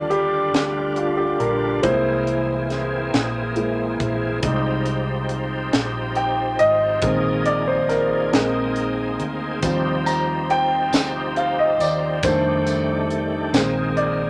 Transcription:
0.00 0.50 D#2 medium
0.00 1.81 D3 medium
0.00 1.39 G3 medium
0.00 1.81 G3 soft
0.00 1.39 D4 soft
0.00 1.81 D4 soft
0.00 0.97 F4 medium
0.00 1.81 F4 medium
0.00 0.11 D5 medium
0.10 0.93 G4 medium
0.10 closed hi-hat soft
0.53 1.36 D2 medium
0.53 snare medium
0.53 closed hi-hat medium
0.96 1.20 F4 medium
0.96 closed hi-hat soft
1.17 1.40 G4 medium
1.39 1.80 A#1 medium
1.39 1.79 G3 soft
1.39 1.79 D4 soft
1.39 1.79 F4 soft
1.39 1.80 A#4 medium
1.39 closed hi-hat soft
1.82 3.09 C2 loud
1.82 4.41 E3 medium
1.82 3.09 G#3 medium
1.82 3.09 A#3 soft
1.82 4.40 A#3 soft
1.82 4.40 C4 medium
1.82 3.09 E4 medium
1.82 4.40 G#4 medium
1.82 3.09 C5 medium
1.82 kick medium
1.82 closed hi-hat medium
2.27 closed hi-hat soft
2.70 snare soft
2.70 closed hi-hat soft
3.13 3.96 A#1 medium
3.13 snare medium
3.13 closed hi-hat medium
3.56 3.96 G#3 soft
3.56 3.96 A#3 soft
3.56 3.96 E4 soft
3.56 closed hi-hat soft
4.00 4.40 A#1 medium
4.00 kick medium
4.00 closed hi-hat soft
4.42 5.69 C2 medium
4.42 8.29 F3 medium
4.42 5.00 G3 medium
4.42 5.01 G#3 soft
4.42 7.00 C4 medium
4.42 5.01 D#4 medium
4.42 7.00 D#4 soft
4.42 7.00 G4 medium
4.42 kick loud
4.42 closed hi-hat medium
4.86 closed hi-hat soft
5.29 closed hi-hat soft
5.73 6.56 A#1 medium
5.73 snare medium
5.73 closed hi-hat medium
6.15 6.61 G5 medium
6.15 closed hi-hat soft
6.59 7.00 G#1 medium
6.59 7.49 D#5 loud
6.59 closed hi-hat soft
7.02 8.29 A#1 medium
7.02 7.60 D#3 medium
7.02 7.61 G#3 soft
7.02 9.60 A#3 soft
7.02 7.61 C4 medium
7.02 8.31 D#4 medium
7.02 9.60 G#4 medium
7.02 kick loud
7.02 closed hi-hat medium
7.46 7.68 D5 medium
7.46 closed hi-hat soft
7.67 7.90 C5 medium
7.89 8.31 A#4 medium
7.89 snare soft
7.89 closed hi-hat soft
8.31 9.16 A#1 medium
8.31 9.59 G#3 soft
8.31 12.20 C4 medium
8.31 9.59 C4 medium
8.31 9.58 D#4 medium
8.31 9.61 D#4 medium
8.31 9.59 A#4 medium
8.31 snare loud
8.31 closed hi-hat medium
8.76 closed hi-hat soft
9.19 9.60 D2 medium
9.19 closed hi-hat soft
9.62 10.89 D#2 medium
9.62 12.21 F3 medium
9.62 10.89 F3 medium
9.62 10.89 G3 soft
9.62 10.89 C4 medium
9.62 12.21 D#4 medium
9.62 13.50 G4 medium
9.62 kick medium
9.62 closed hi-hat medium
9.62 tambourine medium
10.06 10.47 A#5 medium
10.06 closed hi-hat soft
10.06 tambourine soft
10.50 11.40 G5 loud
10.50 closed hi-hat soft
10.93 11.76 D2 medium
10.93 snare loud
10.93 closed hi-hat medium
10.93 tambourine medium
11.36 11.57 F5 medium
11.36 closed hi-hat soft
11.59 11.81 D#5 medium
11.79 12.20 D#2 medium
11.79 12.21 D5 medium
11.79 closed hi-hat soft
11.79 tambourine medium
12.23 13.54 F2 loud
12.23 13.50 D#3 medium
12.23 14.30 D#3 medium
12.23 13.50 G3 medium
12.23 13.53 A3 medium
12.23 13.50 A3 soft
12.23 13.53 D4 medium
12.23 13.50 D4 medium
12.23 13.50 C5 medium
12.23 kick loud
12.23 closed hi-hat medium
12.23 tambourine medium
12.67 closed hi-hat soft
12.67 tambourine soft
13.10 closed hi-hat soft
13.53 14.30 A#1 medium
13.53 14.30 D#3 soft
13.53 14.30 G#3 soft
13.53 14.30 A#3 medium
13.53 14.30 C4 medium
13.53 14.30 G#4 medium
13.53 snare loud
13.53 closed hi-hat medium
13.53 tambourine loud
13.97 14.30 D5 medium
13.97 closed hi-hat soft

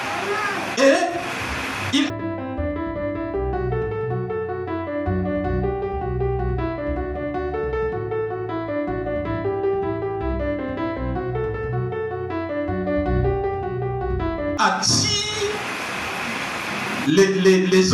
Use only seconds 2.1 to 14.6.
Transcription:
2.19 2.56 G1 medium
2.19 2.31 E4 medium
2.38 2.50 C4 medium
2.57 2.76 E2 medium
2.57 2.70 D4 medium
2.76 2.88 E4 medium
2.86 2.95 A1 medium
2.95 3.13 G1 medium
2.95 3.08 D4 medium
3.14 3.32 A1 medium
3.14 3.27 E4 medium
3.34 3.51 B1 medium
3.34 3.46 G4 medium
3.53 3.71 B1 medium
3.53 3.65 F#4 medium
3.72 3.84 A4 medium
3.81 3.91 A1 loud
3.91 4.03 A4 medium
4.01 4.10 B2 medium
4.10 4.83 F#2 medium
4.10 4.22 F#4 medium
4.30 4.42 A4 medium
4.49 4.61 F#4 medium
4.67 4.80 E4 medium
4.87 4.99 D4 medium
5.06 5.33 F#2 loud
5.06 5.18 F#4 medium
5.25 5.37 D4 medium
5.35 5.44 E2 medium
5.44 5.53 B1 loud
5.44 5.56 F#4 medium
5.53 5.72 F#1 medium
5.63 5.75 G4 medium
5.82 5.94 G4 medium
5.92 6.01 D2 medium
6.01 6.37 B1 medium
6.01 6.13 F#4 medium
6.20 6.32 G4 medium
6.39 6.48 B1 medium
6.39 6.51 F#4 medium
6.48 6.67 F#1 medium
6.58 6.70 E4 medium
6.78 6.90 D4 medium
6.87 6.95 D2 medium
6.96 7.05 D2 medium
6.96 7.09 F#4 medium
7.15 7.25 C2 medium
7.15 7.27 D4 medium
7.34 7.53 D2 loud
7.34 7.46 F#4 medium
7.54 7.66 A4 medium
7.63 7.72 C2 medium
7.73 7.85 A4 medium
7.82 7.91 D3 loud
7.92 8.64 A1 medium
7.92 8.04 F#4 medium
8.11 8.23 A4 medium
8.30 8.42 F#4 medium
8.49 8.61 E4 medium
8.68 8.80 D4 medium
8.87 9.14 A1 loud
8.87 8.99 F#4 medium
9.06 9.18 D4 medium
9.16 9.25 E2 medium
9.25 9.34 A1 medium
9.25 9.37 E4 medium
9.35 9.53 G1 medium
9.44 9.56 G4 medium
9.63 9.75 G4 medium
9.73 9.82 E2 medium
9.82 10.18 A1 medium
9.82 9.95 E4 medium
10.02 10.14 G4 medium
10.20 10.29 C2 medium
10.20 10.33 E4 medium
10.29 10.48 G1 medium
10.39 10.51 D4 medium
10.59 10.71 C4 medium
10.68 10.77 E2 medium
10.77 10.94 A1 medium
10.77 10.89 E4 medium
10.96 11.14 B1 medium
10.96 11.08 C4 medium
11.15 11.33 B1 medium
11.15 11.27 F#4 medium
11.35 11.47 A4 medium
11.44 11.53 A1 loud
11.54 11.66 A4 medium
11.63 11.72 B2 medium
11.72 12.44 F#2 medium
11.72 11.85 F#4 medium
11.92 12.04 A4 medium
12.11 12.23 F#4 medium
12.30 12.42 E4 medium
12.49 12.61 D4 medium
12.68 12.94 F#2 medium
12.68 12.80 F#4 medium
12.87 12.98 D4 medium
12.96 13.05 E2 medium
13.06 13.14 B1 loud
13.06 13.17 F#4 medium
13.16 13.33 F#1 medium
13.24 13.36 G4 medium
13.44 13.55 G4 medium
13.53 13.62 D2 medium
13.63 13.98 B1 medium
13.63 13.74 F#4 medium
13.82 13.94 G4 medium
14.01 14.09 B1 medium
14.01 14.13 F#4 medium
14.10 14.28 F#1 medium
14.20 14.31 E4 medium
14.38 14.50 D4 medium
14.48 14.56 D2 medium

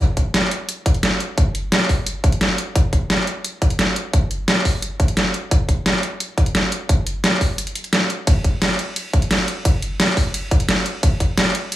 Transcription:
0.17 kick medium
0.17 closed hi-hat medium
0.34 snare loud
0.34 closed hi-hat loud
0.51 closed hi-hat medium
0.69 closed hi-hat loud
0.86 kick loud
0.86 closed hi-hat medium
0.94 closed hi-hat soft
1.03 snare loud
1.03 closed hi-hat loud
1.20 closed hi-hat medium
1.38 kick loud
1.38 closed hi-hat medium
1.55 closed hi-hat medium
1.72 snare loud
1.72 closed hi-hat medium
1.89 kick medium
1.89 open hi-hat medium
2.07 closed hi-hat loud
2.24 kick loud
2.24 closed hi-hat medium
2.32 closed hi-hat soft
2.41 snare loud
2.41 closed hi-hat medium
2.58 closed hi-hat medium
2.76 kick loud
2.76 closed hi-hat medium
2.93 kick medium
2.93 closed hi-hat medium
3.10 snare loud
3.10 closed hi-hat medium
3.27 closed hi-hat medium
3.45 closed hi-hat medium
3.62 kick loud
3.62 closed hi-hat medium
3.70 closed hi-hat soft
3.79 snare loud
3.79 closed hi-hat medium
3.96 closed hi-hat medium
4.13 kick loud
4.13 closed hi-hat medium
4.31 closed hi-hat medium
4.48 snare loud
4.48 closed hi-hat medium
4.65 kick medium
4.65 open hi-hat medium
4.82 closed hi-hat medium
5.00 kick medium
5.00 closed hi-hat medium
5.08 closed hi-hat soft
5.17 snare loud
5.17 closed hi-hat medium
5.34 closed hi-hat medium
5.51 kick loud
5.51 closed hi-hat medium
5.69 kick medium
5.69 closed hi-hat medium
5.86 snare loud
5.86 closed hi-hat medium
6.03 closed hi-hat medium
6.20 closed hi-hat medium
6.38 kick loud
6.38 closed hi-hat medium
6.46 closed hi-hat soft
6.55 snare loud
6.55 closed hi-hat medium
6.72 closed hi-hat medium
6.89 kick loud
6.89 closed hi-hat loud
7.07 closed hi-hat medium
7.24 snare loud
7.24 closed hi-hat loud
7.41 kick medium
7.41 open hi-hat medium
7.58 closed hi-hat loud
7.67 closed hi-hat soft
7.75 closed hi-hat medium
7.84 closed hi-hat soft
7.93 snare loud
7.93 closed hi-hat medium
8.10 closed hi-hat medium
8.27 kick loud
8.27 closed hi-hat loud
8.27 ride medium
8.44 kick medium
8.44 closed hi-hat medium
8.62 snare loud
8.62 closed hi-hat medium
8.62 ride medium
8.79 closed hi-hat medium
8.96 closed hi-hat loud
8.96 ride medium
9.13 kick loud
9.13 closed hi-hat medium
9.22 closed hi-hat soft
9.31 snare loud
9.31 closed hi-hat loud
9.31 ride medium
9.48 closed hi-hat medium
9.65 kick loud
9.65 closed hi-hat loud
9.65 ride medium
9.82 closed hi-hat medium
10.00 snare loud
10.00 closed hi-hat medium
10.00 ride medium
10.17 kick medium
10.17 open hi-hat medium
10.34 closed hi-hat loud
10.34 ride medium
10.51 kick loud
10.51 closed hi-hat medium
10.60 closed hi-hat soft
10.69 snare loud
10.69 closed hi-hat loud
10.69 ride medium
10.86 closed hi-hat medium
11.03 kick loud
11.03 closed hi-hat loud
11.03 ride medium
11.20 kick medium
11.20 closed hi-hat medium
11.38 snare loud
11.38 closed hi-hat loud
11.38 ride medium
11.55 closed hi-hat medium
11.72 closed hi-hat loud
11.72 ride medium

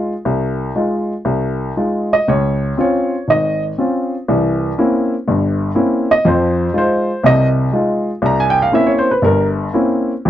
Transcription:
0.00 0.12 G#3 medium
0.00 0.12 D#4 soft
0.00 0.12 F4 medium
0.25 0.69 C2 medium
0.76 1.12 G#3 medium
0.76 1.12 D#4 soft
0.76 1.12 F4 medium
1.25 1.70 C2 medium
1.77 2.13 G#3 medium
1.77 2.13 D#4 soft
1.77 2.14 F4 medium
2.13 2.28 D#5 medium
2.28 2.71 C#2 medium
2.28 2.75 C#5 medium
2.77 3.14 C4 medium
2.77 3.14 C#4 soft
2.77 3.14 F4 medium
2.77 3.26 C#5 medium
3.28 3.71 G#1 medium
3.28 3.62 D#5 medium
3.78 4.13 C4 soft
3.78 4.14 C#4 soft
3.78 4.14 F4 medium
4.28 4.71 C2 medium
4.28 4.71 E3 medium
4.78 5.13 A#3 medium
4.78 5.13 C4 soft
4.78 5.13 C#4 soft
4.78 5.13 E4 medium
5.28 5.70 G1 medium
5.28 5.70 G2 medium
5.75 6.11 A#3 medium
5.75 6.11 C4 soft
5.75 6.11 C#4 soft
5.75 6.11 E4 medium
6.11 6.25 D#5 medium
6.25 6.68 F2 medium
6.25 6.68 F3 medium
6.25 6.72 C5 medium
6.74 7.10 G#3 medium
6.74 7.10 D#4 soft
6.74 7.10 F4 medium
6.78 7.22 C5 medium
7.24 7.67 C2 medium
7.24 7.67 C3 medium
7.24 7.46 D#5 medium
7.72 8.09 G#3 medium
7.72 8.09 D#4 medium
7.72 8.09 F4 medium
8.22 8.66 C2 medium
8.22 8.41 A#5 medium
8.40 8.57 G#5 medium
8.50 8.61 G5 medium
8.62 8.71 F5 medium
8.72 9.09 A#3 medium
8.72 9.09 C4 soft
8.72 9.09 C#4 medium
8.72 9.09 E4 medium
8.72 8.91 E5 medium
8.87 9.05 C#5 medium
8.99 9.11 C5 medium
9.11 9.21 B4 medium
9.22 9.67 G1 medium
9.22 9.68 G2 medium
9.22 9.45 A#4 medium
9.73 10.11 A#3 medium
9.73 10.11 C4 soft
9.73 10.11 C#4 medium
9.73 10.11 E4 medium
10.25 10.29 F2 medium
10.25 10.29 F3 medium

